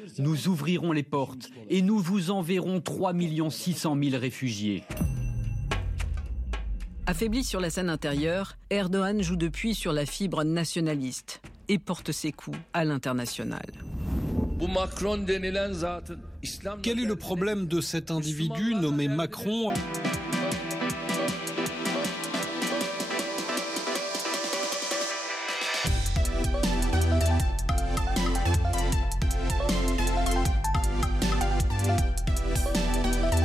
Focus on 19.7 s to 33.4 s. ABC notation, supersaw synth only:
X:1
M:4/4
L:1/16
Q:1/4=157
K:Ephr
V:1 name="Supersaw synth"
[B,EGdg] z2 [B,EGde]3 [B,EGdg]2 [B,EGdg] z2 [B,EGde]3 [B,EGdg]2 | [B,EGdg] z2 [B,EGde]3 [B,EGdg]2 [B,EGdg] z2 [B,EGde]3 [B,EGdg]2 | [B,EGdg] z2 [B,EGde] [B,EGdg] z2 [B,EGde] [B,EGdg] z2 [B,EGde] [B,EGdg] z2 [B,EGde] | [B,EGdg] z [B,EGdg] z [B,EGdg] z [B,EGdg] z8 z |
[B,EGdg] z2 [B,EGde]3 [B,EGdg]2 [B,EGda]3 [B,EGdg]3 [B,EGda]2 | [CFAda] z2 [CFAdg]3 [CFAda]2 [CFAdb]3 [CFAda]3 [CFAdb]2 | [CFAea] z2 [CFAeg]3 [CFAea]2 [CFAec']3 [CFAea]3 [CFAec']2 | [B,FGdg] z2 [B,FGdf]3 [B,FGdg]2 [B,FGda]2 [B,FGdf]3 [B,FGda]3 |
[B,EGdg] z2 [B,EGde]3 [B,EGdg]2 [B,EGda]3 [B,EGdg]3 [B,EGda]2 |]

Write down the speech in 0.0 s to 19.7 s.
nous ouvrirons les portes et nous vous enverrons 3 600 000 réfugiés. Affaibli sur la scène intérieure, Erdogan joue depuis sur la fibre nationaliste et porte ses coups à l'international. Quel est le problème de cet individu nommé Macron